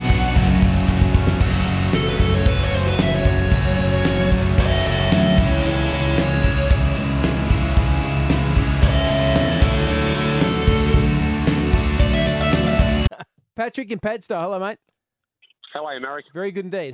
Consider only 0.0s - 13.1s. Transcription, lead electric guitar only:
Already playing: F#5
1.94 A4
2.08 B4
2.20 A4
2.35 C#5
2.47 B4
2.63 C#5
2.74 C5
2.88 B4
3.02 E5
3.14 C#5
3.27 C#5
4.59 C#5 E5
4.87 C#5 E5
5.13 C#5 E5
5.40 E4 C#5
5.66 E4 C#5
5.93 E4 C#5
6.20 C#5
8.83 C#5 E5
9.09 C#5 E5
9.36 C#5 E5
9.62 A4 C#5
9.87 A4 C#5
10.15 A4 C#5
10.43 A4
12.00 D5
12.14 E5
12.27 D5
12.40 E5
12.53 D5
12.67 E5
12.80 D5

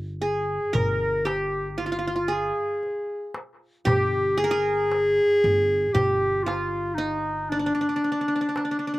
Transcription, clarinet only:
0.22 G#4
0.74 A#4
1.26 G4
1.71 G4
1.79 F4
2.33 G#4
3.87 G4
4.39 G#4
5.93 G4
6.44 F4
6.95 D#4
7.50 D4

